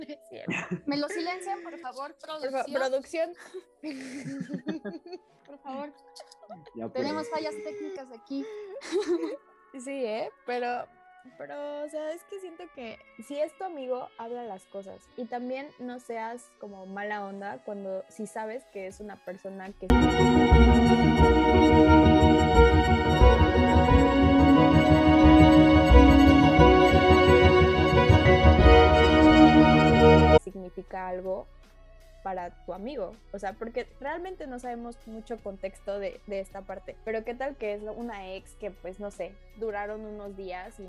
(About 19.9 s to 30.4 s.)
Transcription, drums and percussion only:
20.51 taiko
21.19 taiko
22.53 taiko
23.21 taiko
23.89 taiko
25.23 taiko
25.90 taiko
26.58 taiko
27.93 taiko mid
28.09 taiko low-mid
28.26 taiko mid
28.43 taiko low
28.60 taiko
29.28 taiko

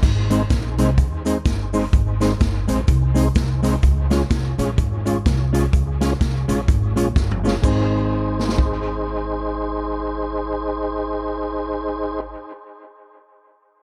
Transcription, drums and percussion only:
0.03 kick, crash, cabasa
0.30 closed hi-hat, cabasa
0.50 kick, snare, closed hi-hat, cabasa
0.78 closed hi-hat, cabasa
0.98 kick, closed hi-hat, cabasa
1.26 closed hi-hat, cabasa
1.45 kick, snare, closed hi-hat, cabasa
1.74 open hi-hat, cabasa
1.93 kick, closed hi-hat, cabasa
2.21 snare, closed hi-hat, cabasa
2.40 kick, snare, closed hi-hat, cabasa
2.68 closed hi-hat, cabasa
2.88 kick, closed hi-hat, cabasa
3.15 closed hi-hat, cabasa
3.35 kick, snare, closed hi-hat, cabasa
3.63 closed hi-hat, cabasa
3.83 kick, closed hi-hat, cabasa
4.11 snare, closed hi-hat, cabasa
4.31 kick, snare, closed hi-hat, cabasa
4.59 closed hi-hat, cabasa
4.78 kick, closed hi-hat, cabasa
5.06 closed hi-hat, cabasa
5.26 kick, snare, closed hi-hat, cabasa
5.54 closed hi-hat, cabasa
5.73 kick, closed hi-hat, cabasa
6.01 snare, closed hi-hat, cabasa
6.21 kick, snare, closed hi-hat, cabasa
6.49 closed hi-hat, cabasa
6.68 kick, closed hi-hat, cabasa
6.97 closed hi-hat, cabasa
7.16 kick, snare, cabasa
7.31 mid tom
7.45 snare, cabasa
7.63 kick, crash, cabasa
8.39 snare
8.49 snare
8.58 kick

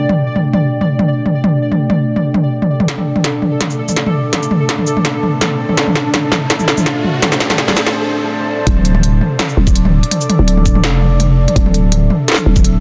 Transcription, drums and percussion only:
0.09 mid tom
0.36 mid tom
0.53 mid tom
0.81 mid tom
0.99 mid tom
1.26 mid tom
1.44 mid tom
1.72 mid tom
1.90 mid tom
2.16 mid tom
2.34 mid tom
2.62 mid tom
2.80 mid tom
2.88 snare, closed hi-hat
2.98 mid tom
3.16 mid tom
3.24 snare, closed hi-hat
3.42 mid tom
3.61 snare, closed hi-hat, mid tom
3.70 shaker
3.89 mid tom, shaker
3.96 snare, closed hi-hat
4.06 mid tom
4.33 snare, closed hi-hat, mid tom
4.43 shaker
4.51 mid tom
4.69 snare, closed hi-hat
4.79 mid tom
4.87 shaker
4.97 mid tom
5.05 snare, closed hi-hat
5.23 mid tom
5.41 snare, closed hi-hat, mid tom
5.69 mid tom
5.77 snare, closed hi-hat
5.87 mid tom
5.95 snare
6.14 snare, closed hi-hat, mid tom
6.32 snare, mid tom
6.50 snare, closed hi-hat
6.60 mid tom, shaker
6.68 snare
6.77 mid tom, shaker
6.86 snare, closed hi-hat
7.04 mid tom
7.22 snare, closed hi-hat, mid tom
7.32 snare, shaker
7.40 snare, closed hi-hat
7.50 snare, mid tom
7.58 snare, closed hi-hat
7.68 snare, mid tom
7.71 mid tom
7.74 snare, mid tom, shaker
7.87 snare
8.67 kick, closed hi-hat
8.77 mid tom
8.85 closed hi-hat
8.95 mid tom
9.03 closed hi-hat
9.21 mid tom
9.39 snare, closed hi-hat, mid tom
9.49 shaker
9.67 kick, mid tom, shaker
9.76 closed hi-hat
9.85 mid tom
10.03 closed hi-hat
10.11 closed hi-hat, mid tom
10.21 shaker
10.30 closed hi-hat, mid tom
10.48 closed hi-hat
10.57 mid tom
10.66 kick, shaker
10.75 mid tom
10.84 snare, closed hi-hat
11.02 mid tom
11.20 closed hi-hat, mid tom
11.48 closed hi-hat, mid tom
11.56 kick, closed hi-hat
11.66 mid tom
11.74 closed hi-hat
11.92 closed hi-hat, mid tom
12.10 mid tom
12.28 snare, closed hi-hat
12.32 snare
12.34 snare, mid tom, shaker
12.56 kick, mid tom, shaker
12.64 closed hi-hat

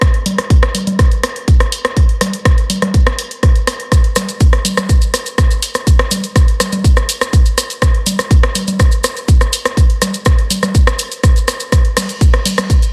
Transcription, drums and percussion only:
0.01 kick, cross-stick, closed hi-hat
0.14 closed hi-hat
0.26 open hi-hat, low conga
0.38 cross-stick, closed hi-hat
0.50 kick, closed hi-hat
0.63 cross-stick, closed hi-hat
0.75 open hi-hat, low conga
0.87 closed hi-hat, low conga
0.99 kick, cross-stick, closed hi-hat
1.12 closed hi-hat
1.23 cross-stick, open hi-hat
1.36 closed hi-hat
1.48 kick, closed hi-hat
1.60 cross-stick, closed hi-hat
1.72 open hi-hat
1.85 cross-stick, closed hi-hat
1.97 kick, closed hi-hat
2.09 closed hi-hat
2.21 cross-stick, open hi-hat, low conga
2.33 closed hi-hat
2.45 kick, cross-stick, closed hi-hat
2.58 closed hi-hat
2.70 open hi-hat, low conga
2.82 cross-stick, closed hi-hat, low conga
2.94 kick, closed hi-hat
3.07 cross-stick, closed hi-hat
3.19 open hi-hat
3.31 closed hi-hat
3.43 kick, cross-stick, closed hi-hat
3.56 closed hi-hat
3.67 cross-stick, open hi-hat
3.80 closed hi-hat
3.92 kick, cross-stick, closed hi-hat, maracas
4.04 closed hi-hat
4.16 cross-stick, open hi-hat, low conga, maracas
4.29 closed hi-hat, maracas
4.40 kick, closed hi-hat, maracas
4.53 cross-stick, closed hi-hat
4.65 open hi-hat, low conga, maracas
4.77 cross-stick, closed hi-hat, low conga, maracas
4.89 kick, closed hi-hat, maracas
5.01 closed hi-hat, maracas
5.14 cross-stick, open hi-hat, maracas
5.26 closed hi-hat, maracas
5.38 kick, cross-stick, closed hi-hat, maracas
5.51 closed hi-hat, maracas
5.62 open hi-hat, maracas
5.75 cross-stick, closed hi-hat, maracas
5.87 kick, closed hi-hat, maracas
5.99 cross-stick, closed hi-hat
6.11 open hi-hat, low conga, maracas
6.24 closed hi-hat, maracas
6.36 kick, cross-stick, closed hi-hat, maracas
6.48 closed hi-hat
6.60 cross-stick, open hi-hat, low conga, maracas
6.72 closed hi-hat, low conga, maracas
6.84 kick, closed hi-hat, maracas
6.97 cross-stick, closed hi-hat, maracas
7.09 open hi-hat, maracas
7.21 cross-stick, closed hi-hat, maracas
7.33 kick, closed hi-hat, maracas
7.46 closed hi-hat, maracas
7.58 cross-stick, open hi-hat, maracas
7.70 closed hi-hat, maracas
7.82 kick, cross-stick, closed hi-hat, maracas
7.95 closed hi-hat
8.06 open hi-hat, low conga, maracas
8.19 cross-stick, closed hi-hat, maracas
8.31 kick, closed hi-hat, maracas
8.43 cross-stick, closed hi-hat
8.55 open hi-hat, low conga, maracas
8.68 closed hi-hat, low conga, maracas
8.80 kick, cross-stick, closed hi-hat, maracas
8.91 closed hi-hat, maracas
9.04 cross-stick, open hi-hat, maracas
9.17 closed hi-hat, maracas
9.28 kick, closed hi-hat, maracas
9.41 cross-stick, closed hi-hat, maracas
9.53 open hi-hat, maracas
9.65 cross-stick, closed hi-hat, maracas
9.77 kick, closed hi-hat, maracas
9.90 closed hi-hat
10.02 cross-stick, open hi-hat, low conga, maracas
10.14 closed hi-hat, maracas
10.25 kick, cross-stick, closed hi-hat, maracas
10.39 closed hi-hat
10.50 open hi-hat, low conga, maracas
10.63 cross-stick, closed hi-hat, low conga, maracas
10.75 kick, closed hi-hat, maracas
10.87 cross-stick, closed hi-hat, maracas
10.99 open hi-hat, maracas
11.12 closed hi-hat, maracas
11.23 kick, cross-stick, closed hi-hat, maracas
11.36 closed hi-hat, maracas
11.48 cross-stick, open hi-hat, maracas
11.60 closed hi-hat, maracas
11.72 kick, cross-stick, closed hi-hat, maracas
11.85 closed hi-hat
11.97 cross-stick, open hi-hat, ride, low conga, maracas
12.09 closed hi-hat, maracas
12.21 kick, closed hi-hat, maracas
12.34 cross-stick, closed hi-hat
12.45 open hi-hat, ride, low conga, maracas
12.58 cross-stick, closed hi-hat, low conga, maracas
12.70 kick, closed hi-hat, maracas
12.82 closed hi-hat, maracas

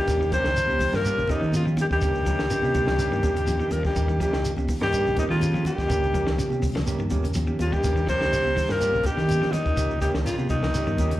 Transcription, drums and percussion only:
0.07 kick, closed hi-hat, high conga, shekere
0.22 shekere
0.32 kick, closed hi-hat, shekere
0.44 snare, shekere
0.56 closed hi-hat, high conga, shekere
0.67 high conga, shekere
0.79 kick, open hi-hat, high conga, low conga, shekere
0.93 snare, shekere
1.04 closed hi-hat, high conga, shekere
1.19 shekere
1.28 kick, closed hi-hat, high conga, shekere
1.43 shekere
1.52 closed hi-hat, high conga, shekere
1.67 shekere
1.77 closed hi-hat, high conga, low conga, shekere
1.91 kick, shekere
2.01 kick, closed hi-hat, high conga, shekere
2.15 shekere
2.26 kick, closed hi-hat, shekere
2.39 snare, shekere
2.50 closed hi-hat, high conga, shekere
2.62 high conga, shekere
2.74 kick, closed hi-hat, low conga, shekere
2.87 snare, shekere
2.99 closed hi-hat, high conga, shekere
3.11 high conga, shekere
3.23 kick, closed hi-hat, high conga, shekere
3.36 closed hi-hat, shekere
3.47 closed hi-hat, high conga, shekere
3.60 shekere
3.71 closed hi-hat, high conga, low conga, shekere
3.84 kick, snare, shekere
3.96 kick, closed hi-hat, high conga, low conga, shekere
4.09 shekere
4.21 kick, closed hi-hat, shekere
4.33 snare, shekere
4.45 closed hi-hat, high conga, shekere
4.57 high conga, shekere
4.68 kick, open hi-hat, low conga, shekere
4.82 snare, shekere
4.92 closed hi-hat, high conga, shekere
5.07 shekere
5.17 kick, closed hi-hat, high conga, low conga, shekere
5.32 shekere
5.40 closed hi-hat, high conga, shekere
5.55 shekere
5.65 closed hi-hat, high conga, low conga, shekere
5.78 kick, snare, shekere
5.89 kick, closed hi-hat, high conga, shekere
6.03 shekere
6.14 kick, closed hi-hat, shekere
6.27 snare, shekere
6.37 closed hi-hat, high conga, shekere
6.50 high conga, shekere
6.62 kick, open hi-hat, low conga, shekere
6.76 snare, shekere
6.87 closed hi-hat, shekere
6.99 high conga, shekere
7.10 kick, closed hi-hat, high conga, shekere
7.23 closed hi-hat, shekere
7.34 closed hi-hat, high conga, shekere
7.47 shekere
7.59 closed hi-hat, high conga, low conga, shekere
7.73 kick, shekere
7.84 kick, closed hi-hat, high conga, low conga, shekere
7.97 shekere
8.08 kick, closed hi-hat, shekere
8.22 snare, shekere
8.33 snare, closed hi-hat, high conga, shekere
8.45 high conga, shekere
8.56 kick, open hi-hat, low conga, shekere
8.69 snare, shekere
8.80 closed hi-hat, shekere
8.92 high conga, shekere
9.03 kick, closed hi-hat, high conga, shekere
9.17 snare, shekere
9.28 closed hi-hat, high conga, shekere
9.42 snare, shekere
9.53 closed hi-hat, high conga, low conga, shekere
9.66 kick, shekere
9.77 kick, closed hi-hat, high conga, shekere
9.91 shekere
10.01 kick, closed hi-hat, shekere
10.14 snare, shekere
10.26 snare, closed hi-hat, high conga, shekere
10.38 high conga, shekere
10.49 kick, closed hi-hat, low conga, shekere
10.63 snare, shekere
10.74 snare, closed hi-hat, shekere
10.87 high conga, shekere
10.98 kick, closed hi-hat, high conga, shekere
11.11 closed hi-hat, shekere

